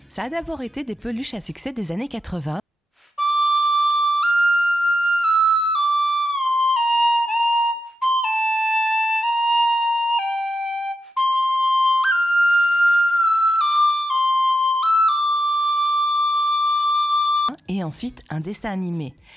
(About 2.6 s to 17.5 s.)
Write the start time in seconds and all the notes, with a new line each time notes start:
3.18 D6
4.23 F6
5.24 E6
5.75 D6
6.27 C6
6.76 A#5
7.28 A#5
8.02 C6
8.24 A5
9.23 A#5
10.19 G5
11.17 C6
12.04 G6
12.12 F6
13.10 E6
13.61 D6
14.10 C6
14.83 E6
15.09 D6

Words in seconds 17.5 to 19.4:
et ensuite un dessin animé.